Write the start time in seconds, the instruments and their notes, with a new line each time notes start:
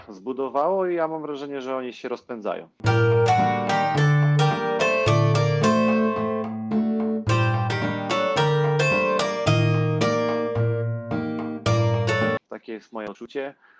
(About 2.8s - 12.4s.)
2.84 steel-string acoustic guitar G2, bouzouki G3 A#4, darbuka dum
3.12 darbuka tek
3.26 bouzouki D3 F#4
3.38 steel-string acoustic guitar G3 A#3 D4, darbuka tek
3.67 bouzouki D#3 G4, darbuka tek
3.82 darbuka tek
3.94 steel-string acoustic guitar D3, bouzouki D3 A4, darbuka tek
4.09 darbuka tek
4.23 darbuka tek
4.39 bouzouki G3 A#4
4.50 steel-string acoustic guitar G3 A#3 D4, darbuka tek
4.79 bouzouki A3 C5, darbuka tek
5.06 steel-string acoustic guitar D3, bouzouki A3 D5, darbuka dum
5.34 bouzouki A#3 D5, darbuka tek
5.61 steel-string acoustic guitar A3 D4 F#4, bouzouki A3 C5, darbuka tek
5.88 darbuka tek
6.03 darbuka tek
6.16 steel-string acoustic guitar A2, darbuka tek
6.31 darbuka tek
6.44 darbuka tek
6.71 steel-string acoustic guitar A3 D4 F#4, darbuka tek
7.00 darbuka tek
7.27 steel-string acoustic guitar G2, bouzouki G3 C5, darbuka dum
7.54 darbuka tek
7.70 bouzouki D#3 G4
7.81 steel-string acoustic guitar G3 A#3 D4, darbuka tek
8.09 bouzouki F#3 A4, darbuka tek
8.24 darbuka tek
8.36 steel-string acoustic guitar D3, bouzouki G3 A#4, darbuka tek
8.50 darbuka tek
8.64 darbuka tek
8.79 bouzouki A3 C5
8.90 steel-string acoustic guitar G3 A#3 D4, darbuka tek
9.19 bouzouki A#3 D5, darbuka tek
9.46 steel-string acoustic guitar D#3, bouzouki A#3 D#5, darbuka dum
9.61 darbuka tek
9.74 darbuka tek
9.88 darbuka tek
10.01 steel-string acoustic guitar A#3 D#4 G4, bouzouki A#3 D5, darbuka tek
10.29 darbuka tek
10.43 darbuka tek
10.55 steel-string acoustic guitar A#2, darbuka tek, darbuka dum
10.70 darbuka tek
11.11 steel-string acoustic guitar A#3 D#4 G4, darbuka tek
11.25 darbuka tek
11.39 darbuka tek
11.66 steel-string acoustic guitar G2, bouzouki A#3 D5, darbuka dum
11.94 darbuka tek
12.07 bouzouki F#3 A4
12.21 steel-string acoustic guitar A#3 D4 G4, darbuka tek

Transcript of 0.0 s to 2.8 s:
Zbudowało i ja mam wrażenie, że oni się rozpędzają.